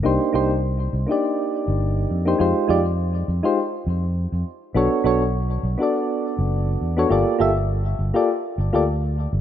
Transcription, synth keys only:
0.03 A#3 D4 D#4 G4 C5
0.33 A#3 D4 D#4 G4 C5
1.07 A#3 D4 D#4
1.11 G4 D5
2.25 A#3 D4 D#4 G4 C5
2.38 G#3 D#4 F4 G4 C5
2.68 G#3 D#4 F4 G4 D5
3.43 G#3 D#4 F4 G4 C5
4.74 B3 D4 F#4 A4 C#5
5.04 B3 D4 F#4 A4 C#5
5.78 B3 D4 F#4 A4
5.83 D5
6.97 B3 D4 F#4 A4 C#5
7.09 A#3 F4 G4 A4 D5
7.38 A#3 F4 G4 A4 E5
8.14 A#3 F4 G4 A4 D5
8.73 A#3 F4 G4 A4 D5

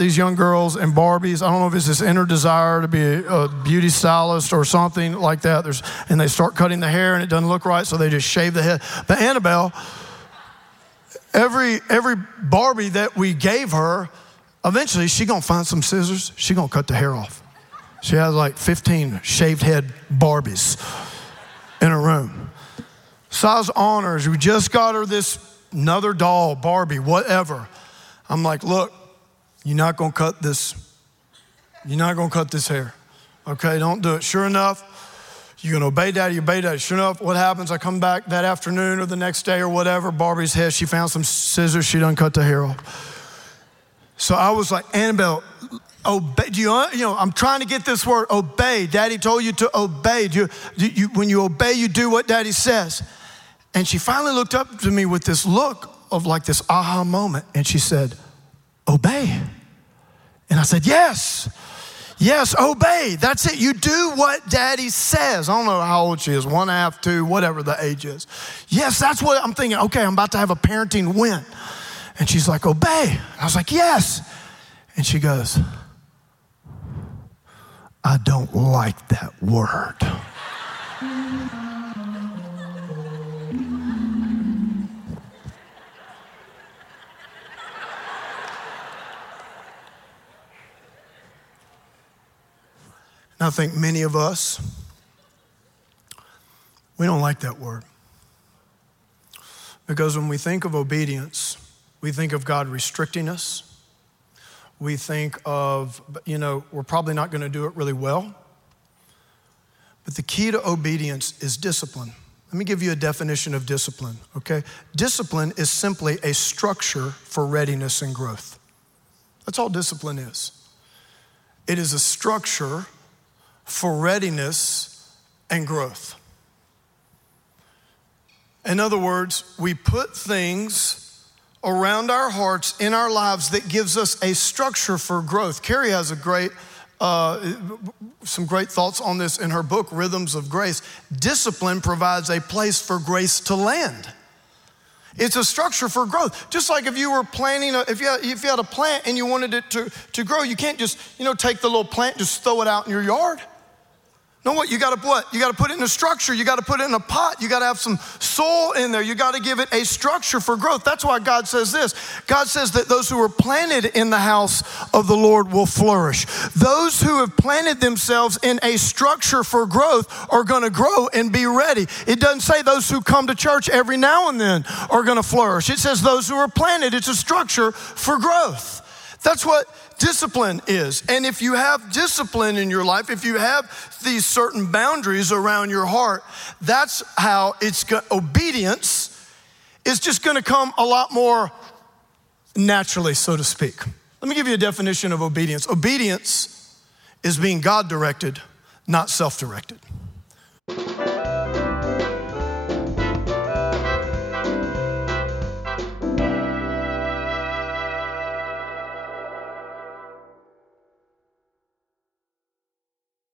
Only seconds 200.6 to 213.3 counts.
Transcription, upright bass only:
201.25 C2
201.71 C#2
201.82 G1
202.28 C2
202.40 D2
202.78 C2
202.89 F#1
202.97 G1
203.26 B1
203.55 C2
203.93 E2
204.03 C#2
204.13 G1
204.63 C#2
204.75 C2
205.42 G1
206.18 C2

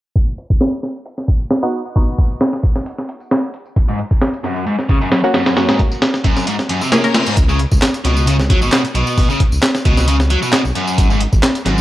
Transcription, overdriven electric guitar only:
3.88 G#2
4.44 F#2
4.67 G#2
4.89 C#3
5.02 F#2
5.12 F#2
5.34 F#2
5.69 G#2
6.24 F#2
6.47 G#2
6.69 F#2
6.82 C3
6.92 C3
7.15 C3
7.27 G#2
7.49 C#3
8.05 B2
8.27 C#3
8.50 F#3
8.62 B2
8.72 B2
8.95 B2
9.30 C#3
9.86 B2
10.08 C#3
10.30 F#3
10.42 B2
10.53 B2
10.75 F#2
11.10 G#2
11.66 F#2

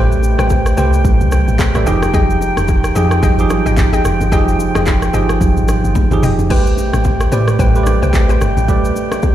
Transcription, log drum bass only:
Already playing: A1
0.39 A1
0.77 C2
1.05 A1
1.21 C2
1.48 A1
1.75 A1
1.87 F1
2.14 F1
2.57 F1
2.96 F2
3.23 G1
3.66 G#1
3.77 G1
4.05 F1
4.21 G1
4.32 F1
4.75 F1
5.14 G1
5.41 F1
5.57 G#1
5.84 G1
6.12 G1
6.23 F1
6.50 A1
6.93 A1
7.32 A2
7.59 A1
8.02 C2
8.14 A1
8.41 G1
8.57 A1

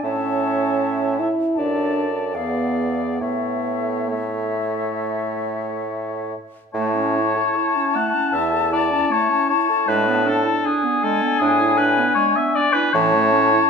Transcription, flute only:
0.03 A5
1.55 A5
2.35 F5
3.21 E5
4.11 E5
6.73 A5
10.64 G#5
12.93 A5

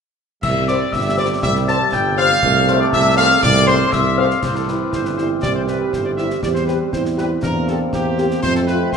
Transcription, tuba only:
0.43 C2
0.93 G1
1.43 C2
1.93 G1
2.43 C2
2.93 C2
3.43 C2
3.93 C2
4.43 C2
4.93 G1
5.44 C2
5.93 G1
6.43 E2
6.93 E2
7.43 E2
7.93 E2
8.43 F2
8.93 C2

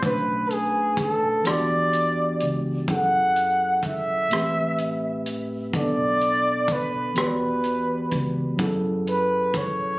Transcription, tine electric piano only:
0.01 B2 A3 C#4
0.05 D4 B4
1.43 E3 B3 D4
1.47 F#4 G4
2.86 F#3 C#4 E4
2.91 G#4 A4
4.29 A2 A3 C4
4.33 G4 B4
5.72 B2 B3 D4
5.76 A4 D5
7.14 E3 B3 F#4 G4
7.19 C#5
7.26 D5
8.56 F#3 C#4 E4
8.61 G#4 A4

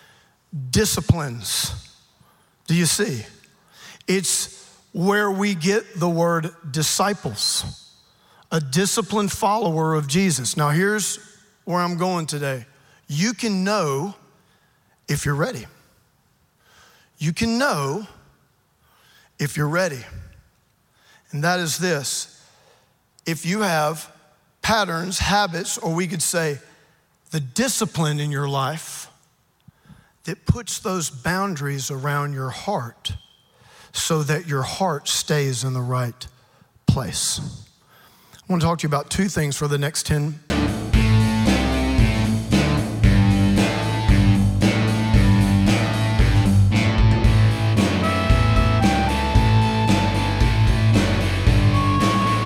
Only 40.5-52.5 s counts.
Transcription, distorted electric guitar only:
Already playing: D3
40.67 A2
40.94 A2
41.46 C3
41.99 A2
42.26 A2
42.52 D3
42.78 A2
43.04 G2
43.57 A2
44.10 G2
44.36 G2
44.62 A2
45.14 G2
45.67 A2
46.19 G2
46.46 G2
46.72 A2
47.24 A2 E3
47.77 A2 F#3
48.03 A2 E3
48.29 A2 E3
48.81 A2 F#3
49.09 A2 E3
49.34 A2 E3
49.88 A2 F#3
50.14 A2 E3
50.41 A2 E3
50.93 A2 F#3
51.20 A2 E3
51.47 G2 D3
51.99 G2 E3
52.26 G2 D3

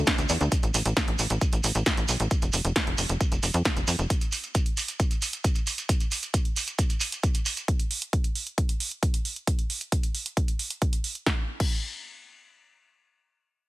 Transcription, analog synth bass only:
0.18 D2
0.30 E2
0.41 D2
0.63 A1
0.74 A1
0.86 A1
1.08 A1
1.19 A1
1.30 A1
1.53 A1
1.64 A1
1.75 A1
1.98 A1
2.09 B1
2.20 A1
2.42 F1
2.54 F1
2.65 F1
2.87 F1
2.98 F1
3.09 F1
3.32 F1
3.43 F1
3.54 F2
3.77 F1
3.88 F2
3.99 F1

